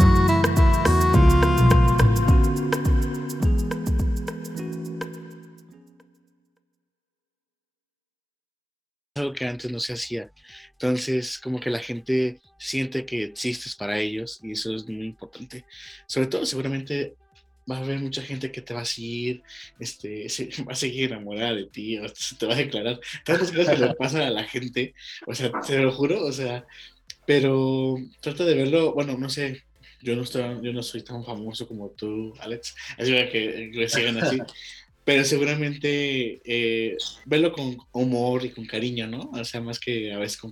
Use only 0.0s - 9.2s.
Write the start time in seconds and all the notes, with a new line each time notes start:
Already playing: C#3 F#4
0.00 F#2 E3 F#3 A3 E4, kick, shaker
0.15 shaker
0.28 E4, shaker
0.44 cross-stick, shaker
0.56 E4, kick, shaker
0.74 shaker
0.85 E2 F#4, cross-stick, open hi-hat, shaker
1.01 shaker
1.12 C#2 C#3 F3 G#3 B3 F4, kick, shaker
1.17 E4
1.23 F4
1.30 shaker
1.43 cross-stick, shaker
1.58 B1, shaker
1.70 kick, cross-stick, shaker
1.88 shaker
1.99 A1, cross-stick, shaker
2.16 shaker
2.26 D3 B3 C#4, kick, shaker
2.31 F#4
2.44 shaker
2.56 shaker
2.73 cross-stick, shaker
2.85 kick, shaker
3.02 shaker
3.14 shaker
3.29 shaker
3.40 E3 G#3 B3, kick, shaker
3.45 G#4
3.58 shaker
3.71 cross-stick, shaker
3.86 kick, shaker
3.99 kick, shaker
4.16 shaker
4.27 cross-stick, shaker
4.45 shaker
4.54 E3 A3 C#4, shaker
4.59 F#4
4.73 shaker
4.85 shaker
5.01 cross-stick, shaker
5.13 shaker
5.31 shaker
5.43 shaker
5.58 shaker
5.69 F3 B3 C#4, shaker
5.74 G#4
5.87 shaker
6.00 cross-stick, shaker
6.15 shaker
6.27 shaker
6.45 shaker
6.56 cross-stick, shaker
6.73 shaker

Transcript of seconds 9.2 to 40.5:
algo que antes no se hacía. Entonces, como que la gente siente que existes para ellos y eso es muy importante. Sobre todo, seguramente va a haber mucha gente que te va a seguir, este, se, va a seguir enamorada de ti, o se te va a declarar tantas cosas que le pasan a la gente, o sea, te lo juro, o sea, pero trata de verlo, bueno, no sé, yo no, estoy, yo no soy tan famoso como tú, Alex, así que me sigan así, pero seguramente eh, verlo con humor y con cariño, ¿no? O sea, más que a veces con,